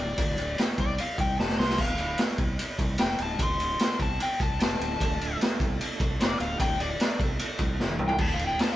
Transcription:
Already playing: electric slide guitar D5
0.00 fingered electric bass D1
0.18 fingered electric bass D1, kick, ride
0.38 fingered electric bass D1, ride
0.58 muted fingered electric bass stroke, snare, ride
0.78 fingered electric bass C2, electric slide guitar D5, kick, ride
0.98 electric slide guitar F5, muted fingered electric bass stroke, ride
1.18 fingered electric bass C2, electric slide guitar G5, kick, ride
1.39 fingered electric bass F1, electric slide guitar A5, snare
1.49 snare
1.58 fingered electric bass C2, electric slide guitar C6, snare
1.69 snare
1.78 fingered electric bass D1, electric slide guitar F5, kick, crash
1.98 fingered electric bass D1, ride
2.18 muted fingered electric bass stroke, snare, ride
2.38 fingered electric bass C2, kick, ride
2.59 muted fingered electric bass stroke, ride
2.79 fingered electric bass C2, kick, ride
2.98 fingered electric bass F1, electric slide guitar G5, snare, ride
3.18 fingered electric bass D1, ride
3.23 electric slide guitar A5
3.39 fingered electric bass D1, electric slide guitar C6, kick, ride
3.60 fingered electric bass D1, ride
3.79 muted fingered electric bass stroke, snare, ride
4.00 fingered electric bass C2, electric slide guitar A5, kick, ride
4.20 electric slide guitar G5, muted fingered electric bass stroke, ride
4.40 fingered electric bass C2, electric slide guitar A5, kick, ride
4.59 fingered electric bass F1, electric slide guitar A5, snare, ride
4.69 tonewheel organ G3 A3
4.74 tonewheel organ B3 C4
4.80 fingered electric bass D1, tonewheel organ D4 E4, ride
4.86 tonewheel organ F4 G4
4.92 tonewheel organ A4 B4
4.97 fingered electric bass D1, tonewheel organ A3 D4 F4 A4 C5, kick
5.01 ride
5.20 fingered electric bass D1, ride
5.41 muted fingered electric bass stroke, snare, ride
5.60 fingered electric bass C2, kick, ride
5.80 muted fingered electric bass stroke, ride
6.00 fingered electric bass C2, kick, ride
6.20 fingered electric bass F1, electric slide guitar D5, snare, ride
6.40 fingered electric bass D1, electric slide guitar F5, ride
6.60 fingered electric bass D1, electric slide guitar G5, kick, ride
6.80 fingered electric bass D1, electric slide guitar D5, ride
7.00 muted fingered electric bass stroke, snare, ride
7.19 fingered electric bass C2, kick, ride
7.39 muted fingered electric bass stroke, ride
7.59 fingered electric bass C2, kick, ride
7.79 fingered electric bass F1, snare
7.89 high tom
7.99 fingered electric bass C2, mid tom
8.08 electric slide guitar G5, floor tom
8.18 fingered electric bass D1, tonewheel organ A3 D4 F4, electric slide guitar A5, kick, crash
8.34 electric slide guitar F5
8.39 fingered electric bass D1, ride
8.47 electric slide guitar G5
8.59 electric slide guitar A5, muted fingered electric bass stroke, snare, ride
8.72 electric slide guitar F5

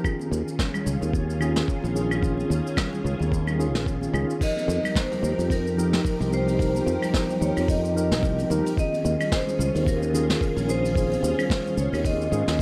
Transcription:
0.03 tine electric piano D#3 C#4 F4 G#4, string machine D#3 C#4 F4 G#4, kick, cabasa, claves
0.20 high conga, cabasa
0.31 fretless electric bass D#2, cabasa
0.48 cabasa
0.59 kick, snare, high conga, low conga, cabasa
0.74 low conga, cabasa, claves
0.86 fretless electric bass C#2, cabasa
1.01 fretless electric bass D#2, high conga, cabasa
1.13 kick, cabasa
1.30 cabasa
1.40 tine electric piano D#3 C#4 F4 G#4, high conga, cabasa, claves
1.56 snare, cabasa
1.68 kick, cabasa
1.83 fretless electric bass A#1, high conga, cabasa
1.94 tine electric piano D#3 C#4 F4 G#4, cabasa
2.11 cabasa, claves
2.21 tine electric piano D#3 C#4 F4 G#4, kick, cabasa
2.37 high conga, cabasa
2.50 fretless electric bass D#2, cabasa
2.67 cabasa
2.76 kick, snare, high conga, low conga, cabasa, claves
2.93 low conga, cabasa
3.04 fretless electric bass C#2, cabasa
3.20 fretless electric bass D#2, high conga, cabasa
3.32 kick, cabasa
3.47 low conga, cabasa, claves
3.58 tine electric piano D#3 C#4 F4 G#4, high conga, cabasa
3.75 fretless electric bass A#1, snare, cabasa
3.86 kick, cabasa
4.01 high conga, cabasa
4.13 fretless electric bass C#2, tine electric piano D#3 C#4 F4 G#4, cabasa, claves
4.30 cabasa
4.39 tine electric piano F3 D#4 G4 A#4, string machine F3 D#4 G4 A#4, kick, open hi-hat, crash, cabasa
4.43 vibraphone D#5
4.57 open hi-hat, high conga, cabasa
4.68 fretless electric bass F2, cabasa
4.84 open hi-hat, high bongo, low conga, cabasa, claves
4.95 vibraphone C5, kick, snare, open hi-hat, high conga, cabasa
5.11 open hi-hat, low conga, cabasa
5.22 fretless electric bass D#2, high bongo, cabasa
5.38 fretless electric bass F2, open hi-hat, high conga, cabasa
5.50 vibraphone A#4, kick, open hi-hat, cabasa
5.67 cabasa
5.77 tine electric piano F3 D#4 G4 A#4, high bongo, high conga, cabasa
5.93 snare, open hi-hat, cabasa
6.05 kick, open hi-hat, cabasa
6.20 fretless electric bass C2, open hi-hat, high bongo, high conga, cabasa
6.31 tine electric piano F3 D#4 G4 A#4, vibraphone C5, cabasa
6.48 open hi-hat, cabasa
6.57 tine electric piano F3 D#4 G4 A#4, kick, open hi-hat
6.62 cabasa
6.74 open hi-hat, high bongo, high conga, cabasa
6.86 fretless electric bass F2, cabasa
7.02 open hi-hat, low conga, cabasa, claves
7.13 kick, snare, open hi-hat, high bongo, high conga, cabasa
7.29 open hi-hat, low conga, cabasa
7.41 fretless electric bass D#2, vibraphone C#5, cabasa
7.56 fretless electric bass F2, open hi-hat, high conga, cabasa, claves
7.68 vibraphone D#5, kick, open hi-hat, high bongo, cabasa
7.85 cabasa
7.95 tine electric piano F3 D#4 G4 A#4, high conga, cabasa
8.11 fretless electric bass C2, snare, open hi-hat, high bongo, cabasa
8.22 kick, open hi-hat, cabasa
8.38 open hi-hat, high conga, cabasa
8.50 fretless electric bass D#2, tine electric piano F3 D#4 G4 A#4, low conga, cabasa
8.66 open hi-hat, high bongo, cabasa
8.76 tine electric piano D#3 F4 G#4, string machine D#3 C#4 F4 G#4, vibraphone D#5, kick, open hi-hat, cabasa
8.93 open hi-hat, high conga, cabasa
9.04 fretless electric bass D#2, high bongo, cabasa
9.20 open hi-hat, low conga, cabasa, claves
9.32 vibraphone C5, kick, snare, open hi-hat, high conga, cabasa
9.47 open hi-hat, low conga, cabasa
9.59 fretless electric bass C#2, high bongo, cabasa
9.75 fretless electric bass D#2, open hi-hat, high conga, cabasa
9.86 vibraphone A#4, kick, open hi-hat, cabasa
10.02 high bongo, cabasa
10.13 tine electric piano D#3 C#4 F4 G#4, high conga, cabasa
10.30 snare, open hi-hat, cabasa
10.41 kick, open hi-hat, cabasa
10.55 fretless electric bass A#1, open hi-hat, high bongo, high conga, cabasa
10.67 tine electric piano D#3 C#4 F4 G#4, vibraphone C5, cabasa
10.85 open hi-hat, cabasa
10.94 tine electric piano D#3 C#4 F4 G#4, kick, open hi-hat, high bongo, cabasa
11.10 open hi-hat, high conga, cabasa
11.23 fretless electric bass D#2, cabasa
11.39 open hi-hat, low conga, cabasa, claves
11.50 kick, snare, open hi-hat, high bongo, high conga, cabasa
11.66 open hi-hat, low conga, cabasa
11.77 fretless electric bass C#2, vibraphone C#5, cabasa
11.93 fretless electric bass D#2, open hi-hat, high bongo, high conga, cabasa, claves
12.04 vibraphone D#5, kick, open hi-hat, cabasa
12.22 cabasa
12.31 fretless electric bass G#2, tine electric piano D#3 C#4 F4 G#4, high conga, cabasa
12.47 fretless electric bass D#2, snare, open hi-hat, high bongo, cabasa

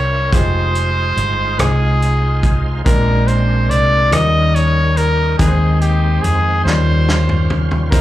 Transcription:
Already playing: fingered electric bass C2, grand piano C3 G3 C4 E4 A#4, tonewheel organ G3 C4 E4 A#4, trumpet C#5
0.32 fingered electric bass F1, tonewheel organ G#3 D#4 F4 C5, grand piano D#4 F4 G4 G#4, trumpet C5, kick, closed hi-hat
0.75 closed hi-hat
1.17 fingered electric bass G1, closed hi-hat
1.58 fingered electric bass C2, grand piano G#3 D#4 F4 G#4, trumpet G#4, cross-stick, closed hi-hat
2.02 closed hi-hat
2.43 kick, closed hi-hat
2.84 fingered electric bass A#1, grand piano A#2 G#3 C4 C#4 A#4, tonewheel organ G#3 C4 D4 A#4, trumpet A#4, kick, closed hi-hat
2.92 grand piano D4
3.28 trumpet C5, closed hi-hat
3.70 fingered electric bass C2, trumpet D5, closed hi-hat
4.11 fingered electric bass D#2, grand piano D#3 F3 C#4 D#4 A#4, tonewheel organ G3 C#4 D#4 A#4, trumpet D#5, cross-stick, closed hi-hat
4.17 grand piano G3
4.55 trumpet C#5, closed hi-hat
4.97 trumpet A#4, closed hi-hat
5.39 fingered electric bass D#2, grand piano D#3 G#3 C4 D#4 B4, tonewheel organ G#3 C4 D#4 C5, trumpet G#4, kick, closed hi-hat
5.48 grand piano C5
5.81 trumpet G4, closed hi-hat
6.22 fingered electric bass F2, trumpet G#4, closed hi-hat
6.64 fingered electric bass D#2, grand piano D#3 G3 C#4 F4 C5, tonewheel organ G3 C#4 F4 C5, trumpet C5, snare
7.09 snare
7.29 mid tom
7.50 floor tom
7.71 floor tom
7.91 fingered electric bass C#2, grand piano C3 C#3 D#4 E4 C5, tonewheel organ F3 D#4 F4 D#5, trumpet A#4, kick, closed hi-hat

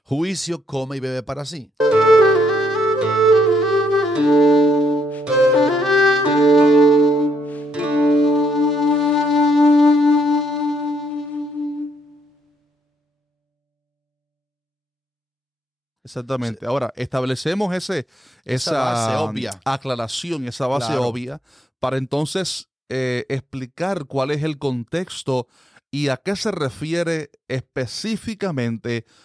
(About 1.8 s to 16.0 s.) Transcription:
Already playing: guzheng D3, xiao A4, dizi C5
1.91 guzheng A2, xiao A4, dizi A4
2.19 xiao G4, dizi G4
2.35 dizi F4, xiao F4
2.49 dizi G4, xiao G4
2.75 dizi A4
2.96 dizi C5
3.01 guzheng A2, dizi A4
3.06 xiao A4
3.32 dizi G4
3.46 dizi F4, xiao F4
3.62 dizi G4, xiao G4
3.89 dizi G4
4.03 dizi F4, xiao F4
4.15 guzheng D3, dizi D4, xiao D4
4.75 xiao D4
5.27 guzheng C3, xiao C5, dizi C5
5.54 dizi D4
5.68 dizi F4, xiao F4
5.82 dizi G4, xiao G4
6.25 guzheng D3, dizi D4, xiao D4
6.60 guzheng A3
7.74 guzheng D3, xiao F4
7.79 guzheng A3
7.83 guzheng D4, xiao D4, dizi D4

